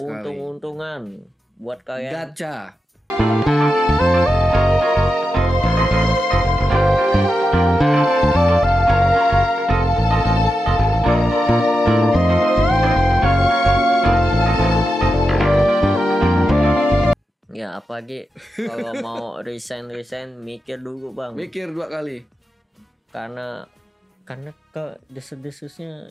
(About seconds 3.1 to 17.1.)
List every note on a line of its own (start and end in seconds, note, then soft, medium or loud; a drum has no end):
3.10 4.51 D3 medium
3.10 4.51 A3 medium
3.10 3.44 A#3 medium
3.10 3.43 F4 medium
3.10 3.48 G4 medium
3.10 3.44 F5 medium
3.10 15.36 F5 medium
3.19 3.40 A2 medium
3.19 3.36 A#3 medium
3.19 3.35 F4 medium
3.19 3.34 A4 loud
3.19 3.33 D5 medium
3.35 muted clean electric guitar stroke soft
3.46 3.68 D3 loud
3.46 4.53 C4 medium
3.46 4.01 A4 loud
3.46 4.52 A4 medium
3.46 4.52 A5 medium
3.46 muted clean electric guitar stroke soft
3.61 3.71 C4 medium
3.61 3.72 F4 medium
3.61 3.73 A4 medium
3.61 3.73 D5 medium
3.73 3.87 C4 medium
3.73 3.87 F4 medium
3.73 3.87 A4 medium
3.73 3.86 D5 medium
3.88 3.98 D2 loud
3.88 muted clean electric guitar stroke soft
3.99 4.22 F2 loud
3.99 4.28 C5 loud
3.99 muted clean electric guitar stroke soft
4.14 4.25 C4 medium
4.14 4.25 F4 medium
4.14 4.25 A4 medium
4.14 4.26 D5 medium
4.26 4.49 F1 medium
4.26 5.90 D#5 loud
4.40 muted clean electric guitar stroke soft
4.53 4.76 F#1 loud
4.53 5.35 C#3 medium
4.53 5.35 F#3 medium
4.53 5.35 A#3 medium
4.53 4.71 C#4 medium
4.53 4.69 F4 medium
4.53 5.34 A#4 medium
4.53 4.68 A#4 medium
4.53 4.68 C#5 loud
4.53 5.34 A#5 medium
4.69 muted clean electric guitar stroke medium
4.80 4.95 C#4 medium
4.80 4.96 F4 medium
4.80 4.94 A#4 medium
4.80 4.94 C#5 medium
4.95 5.06 F#1 medium
4.95 5.08 C#4 soft
4.95 5.08 F4 medium
4.95 5.07 A#4 medium
4.95 5.07 C#5 medium
5.23 muted clean electric guitar stroke soft
5.34 5.58 F1 medium
5.34 6.70 D#3 medium
5.34 6.70 A3 medium
5.34 5.52 C4 loud
5.34 6.70 C4 medium
5.34 5.50 F4 loud
5.34 5.50 A4 loud
5.34 6.69 C5 medium
5.34 5.49 D#5 loud
5.34 6.69 C6 loud
5.50 muted clean electric guitar stroke soft
5.62 5.85 A1 loud
5.62 muted clean electric guitar stroke medium
5.77 5.88 C4 medium
5.77 5.89 F4 medium
5.77 5.90 A4 medium
5.77 5.90 D#5 medium
5.90 6.12 A1 loud
5.90 6.04 C4 medium
5.90 6.04 F4 medium
5.90 6.05 A4 medium
5.90 6.04 D#5 medium
6.05 muted clean electric guitar stroke medium
6.17 muted clean electric guitar stroke soft
6.31 6.42 F1 loud
6.31 6.42 C4 medium
6.31 6.43 F4 medium
6.31 6.43 A4 medium
6.31 6.43 D#5 loud
6.44 6.56 F1 medium
6.44 muted clean electric guitar stroke soft
6.58 6.69 F#1 loud
6.58 muted clean electric guitar stroke soft
6.70 6.93 G1 loud
6.70 8.86 D3 medium
6.70 7.79 G3 medium
6.70 6.88 A#3 medium
6.70 7.79 A#3 medium
6.70 6.85 F4 loud
6.70 6.85 G4 loud
6.70 7.78 G4 medium
6.70 6.85 D5 loud
6.70 7.78 G5 medium
6.75 7.21 C5 loud
6.86 muted clean electric guitar stroke soft
6.97 7.12 A#3 medium
6.97 7.12 F4 medium
6.97 7.12 G4 medium
6.97 7.11 D5 medium
7.12 7.23 G2 loud
7.12 7.25 A#3 medium
7.12 7.25 F4 medium
7.12 7.25 G4 medium
7.12 7.24 D5 medium
7.21 7.30 C5 medium
7.28 7.83 A#4 loud
7.40 muted clean electric guitar stroke medium
7.52 7.75 F2 medium
7.52 7.70 A#3 loud
7.52 7.67 F4 loud
7.52 7.67 G4 loud
7.52 7.66 D5 loud
7.67 muted clean electric guitar stroke soft
7.79 8.02 D3 loud
7.79 8.87 A3 medium
7.79 8.88 C4 medium
7.79 8.86 A4 medium
7.79 8.38 C5 loud
7.79 8.87 A5 loud
7.79 muted clean electric guitar stroke soft
7.94 8.04 C4 medium
7.94 8.05 F4 medium
7.94 8.06 A4 medium
7.94 8.06 D5 medium
8.06 8.20 C4 medium
8.06 8.21 F4 medium
8.06 8.20 A4 medium
8.06 8.20 D5 medium
8.21 8.32 D2 loud
8.21 muted clean electric guitar stroke soft
8.34 8.56 F2 medium
8.34 8.65 D5 loud
8.34 muted clean electric guitar stroke soft
8.48 8.59 C4 medium
8.48 8.60 F4 medium
8.48 8.60 A4 medium
8.48 8.61 D5 loud
8.61 8.84 F1 loud
8.61 10.25 F5 loud
8.61 muted clean electric guitar stroke soft
8.76 muted clean electric guitar stroke soft
8.88 9.11 F#1 loud
8.88 9.69 C#3 medium
8.88 9.69 F#3 medium
8.88 9.69 A#3 medium
8.88 9.05 C#4 loud
8.88 9.03 F4 medium
8.88 9.68 A#4 medium
8.88 9.02 A#4 loud
8.88 9.02 C#5 loud
8.88 9.68 A#5 medium
9.03 muted clean electric guitar stroke soft
9.15 9.29 C#4 medium
9.15 9.30 F4 medium
9.15 9.29 A#4 medium
9.15 9.28 C#5 medium
9.29 9.41 F#1 loud
9.29 9.42 C#4 medium
9.29 9.42 F4 medium
9.29 9.42 A#4 medium
9.29 9.41 C#5 medium
9.58 muted clean electric guitar stroke medium
9.69 9.92 F1 loud
9.69 11.04 D#3 medium
9.69 11.05 A3 medium
9.69 9.87 C4 medium
9.69 11.04 C4 medium
9.69 9.84 F4 medium
9.69 9.83 A4 loud
9.69 11.03 A4 medium
9.69 9.83 D#5 loud
9.69 11.03 A5 loud
9.84 muted clean electric guitar stroke medium
9.96 10.19 A1 medium
9.96 muted clean electric guitar stroke medium
10.11 10.22 C4 medium
10.11 10.23 F4 medium
10.11 10.24 A4 medium
10.11 10.24 D#5 loud
10.24 10.46 A1 medium
10.24 10.38 C4 medium
10.24 10.38 F4 medium
10.24 10.38 A4 medium
10.24 10.37 D#5 medium
10.39 muted clean electric guitar stroke soft
10.51 muted clean electric guitar stroke soft
10.66 10.76 F1 medium
10.66 10.77 C4 medium
10.66 10.77 F4 medium
10.66 10.77 A4 medium
10.66 10.78 D#5 medium
10.78 10.91 G#1 loud
10.78 muted clean electric guitar stroke soft
10.93 11.04 A1 loud
10.93 muted clean electric guitar stroke soft
11.04 11.28 A#1 loud
11.04 12.13 D3 medium
11.04 13.21 F3 medium
11.04 11.22 A#3 loud
11.04 11.50 A#3 medium
11.04 12.13 A#3 medium
11.04 11.50 D4 medium
11.04 11.19 F4 medium
11.04 11.50 F4 medium
11.04 11.19 A4 medium
11.04 11.51 A#4 medium
11.04 12.12 A#4 medium
11.04 11.18 D5 medium
11.04 11.51 D5 medium
11.04 11.16 D5 medium
11.04 12.12 A#5 medium
11.15 11.25 D#5 medium
11.19 12.17 D5 medium
11.19 muted clean electric guitar stroke medium
11.30 11.46 A#3 medium
11.30 11.46 F4 medium
11.30 11.45 A4 medium
11.30 11.45 D5 medium
11.46 11.58 A#2 loud
11.46 11.59 A#3 medium
11.46 11.59 F4 medium
11.46 11.58 A4 medium
11.46 11.58 D5 medium
11.59 11.93 A#3 medium
11.59 11.93 D4 medium
11.59 11.93 F4 medium
11.59 11.93 A#4 medium
11.59 11.93 D5 medium
11.74 muted clean electric guitar stroke soft
11.86 12.09 A2 medium
11.86 12.04 A#3 medium
11.86 12.01 F4 medium
11.86 12.01 A4 medium
11.86 12.00 D5 medium
12.01 12.14 A#3 medium
12.01 12.14 D4 medium
12.01 12.13 F4 medium
12.01 12.14 A4 medium
12.01 12.14 D5 medium
12.01 muted clean electric guitar stroke medium
12.13 12.36 F2 loud
12.13 13.22 D#3 medium
12.13 12.36 A3 medium
12.13 12.37 C4 medium
12.13 13.22 C4 medium
12.13 12.37 D#4 medium
12.13 12.37 F4 medium
12.13 12.37 C5 medium
12.13 13.21 C5 medium
12.13 12.72 D#5 loud
12.13 13.21 C6 medium
12.13 muted clean electric guitar stroke soft
12.29 12.40 C4 medium
12.29 12.40 F4 medium
12.29 12.41 A4 medium
12.29 12.41 D#5 medium
12.41 12.75 A3 medium
12.41 12.55 C4 medium
12.41 12.75 C4 medium
12.41 12.75 D#4 medium
12.41 12.56 F4 medium
12.41 12.75 F4 medium
12.41 12.55 A4 medium
12.41 12.76 C5 medium
12.41 12.55 D#5 medium
12.56 12.67 G1 loud
12.56 muted clean electric guitar stroke soft
12.68 12.90 A1 medium
12.68 13.27 G5 loud
12.68 muted clean electric guitar stroke soft
12.83 13.16 A3 medium
12.83 13.16 C4 medium
12.83 12.94 C4 medium
12.83 13.16 D#4 medium
12.83 12.95 F4 medium
12.83 13.16 F4 medium
12.83 12.95 A4 medium
12.83 13.16 C5 medium
12.83 12.96 D#5 medium
12.95 13.18 F1 loud
12.95 muted clean electric guitar stroke soft
13.11 muted clean electric guitar stroke medium
13.22 13.45 F#1 loud
13.22 14.03 C#3 medium
13.22 14.03 F#3 medium
13.22 14.03 A#3 medium
13.22 13.68 A#3 medium
13.22 13.40 C#4 loud
13.22 13.68 C#4 medium
13.22 13.38 F4 loud
13.22 13.68 F4 medium
13.22 13.68 F#4 medium
13.22 13.38 A#4 loud
13.22 14.03 C#5 medium
13.22 13.68 C#5 medium
13.22 13.37 C#5 loud
13.22 15.14 F5 loud
13.22 14.03 C#6 medium
13.38 muted clean electric guitar stroke medium
13.49 13.64 C#4 medium
13.49 13.64 F4 medium
13.49 13.64 A#4 medium
13.49 13.63 C#5 medium
13.64 13.75 F#1 loud
13.64 13.77 C#4 soft
13.64 13.77 F4 medium
13.64 13.76 A#4 medium
13.64 13.76 C#5 medium
13.76 14.04 A#3 medium
13.76 14.04 C#4 medium
13.76 14.03 F4 medium
13.76 14.05 F#4 medium
13.76 14.05 C#5 medium
13.92 muted clean electric guitar stroke medium
14.03 14.27 F1 loud
14.03 15.39 D#3 medium
14.03 14.49 A3 medium
14.03 15.39 A3 medium
14.03 14.25 C4 medium
14.03 14.49 C4 medium
14.03 15.39 C4 medium
14.03 14.49 D#4 medium
14.03 14.19 F4 loud
14.03 14.50 F4 medium
14.03 14.19 A4 loud
14.03 15.38 A4 medium
14.03 14.12 A#4 medium
14.03 14.19 D#5 medium
14.03 15.38 A5 loud
14.11 14.53 C5 loud
14.20 muted clean electric guitar stroke soft
14.31 14.54 A1 loud
14.31 muted clean electric guitar stroke soft
14.46 14.57 C4 medium
14.46 14.57 F4 medium
14.46 14.58 A4 medium
14.46 14.58 D#5 medium
14.58 14.81 A1 loud
14.58 14.92 A3 medium
14.58 14.92 C4 medium
14.58 14.73 C4 medium
14.58 14.92 D#4 medium
14.58 14.73 F4 medium
14.58 14.92 F4 medium
14.58 14.73 A4 medium
14.58 14.93 C5 loud
14.58 14.72 D#5 medium
14.74 muted clean electric guitar stroke soft
14.86 15.11 F5 medium
14.86 muted clean electric guitar stroke soft
15.01 15.11 F1 medium
15.01 15.33 A3 medium
15.01 15.33 C4 medium
15.01 15.13 C4 medium
15.01 15.34 D#4 medium
15.01 15.34 F4 medium
15.01 15.13 F4 medium
15.01 15.13 A4 medium
15.01 15.34 C5 medium
15.01 15.14 D#5 medium
15.13 15.29 F1 medium
15.13 15.39 D5 medium
15.28 15.40 F#1 medium
15.28 muted clean electric guitar stroke soft
15.39 15.62 G1 loud
15.39 16.48 D3 medium
15.39 15.85 G3 medium
15.39 16.49 G3 medium
15.39 15.58 A#3 medium
15.39 15.85 A#3 medium
15.39 16.48 A#3 medium
15.39 15.86 D4 medium
15.39 15.55 F4 medium
15.39 15.86 F4 medium
15.39 16.48 G4 medium
15.39 15.55 G4 loud
15.39 15.86 A#4 medium
15.39 15.55 D5 loud
15.39 15.99 D5 loud
15.39 16.48 G5 medium
15.56 muted clean electric guitar stroke medium
15.67 15.82 A#3 medium
15.67 15.82 F4 medium
15.67 15.82 G4 medium
15.67 15.82 D5 medium
15.83 15.92 G2 loud
15.83 15.95 A#3 soft
15.83 15.94 F4 medium
15.83 15.94 G4 medium
15.83 15.94 D5 medium
15.94 16.28 G3 medium
15.94 16.28 A#3 medium
15.94 16.28 D4 medium
15.94 16.29 F4 medium
15.94 16.29 A#4 medium
15.94 16.53 A#4 loud
16.11 muted clean electric guitar stroke medium
16.21 16.44 F2 medium
16.21 16.39 A#3 loud
16.21 16.36 F4 loud
16.21 16.36 G4 loud
16.21 16.35 D5 loud
16.36 16.49 G3 medium
16.36 16.49 A#3 medium
16.36 16.48 D4 medium
16.36 16.48 F4 medium
16.36 16.50 A#4 medium
16.36 muted clean electric guitar stroke medium
16.48 16.71 D2 loud
16.48 17.13 D3 medium
16.48 16.71 A3 medium
16.48 17.13 A3 medium
16.48 16.72 C4 medium
16.48 17.13 C4 medium
16.48 16.72 D4 medium
16.48 17.13 F4 medium
16.48 16.72 F4 medium
16.48 16.72 C5 medium
16.48 17.05 D5 loud
16.48 17.13 F5 loud
16.48 muted clean electric guitar stroke soft
16.63 16.74 C4 medium
16.63 16.75 F4 medium
16.63 16.75 A4 medium
16.63 16.76 D5 medium
16.75 17.10 A3 medium
16.75 16.90 C4 medium
16.75 17.10 C4 medium
16.75 17.10 D4 medium
16.75 16.90 F4 medium
16.75 17.10 F4 medium
16.75 16.90 A4 medium
16.75 16.90 D5 medium
16.75 17.10 D5 medium
16.91 17.01 G1 loud
16.91 muted clean electric guitar stroke soft
17.03 17.13 A1 loud
17.03 17.13 D5 loud
17.03 muted clean electric guitar stroke soft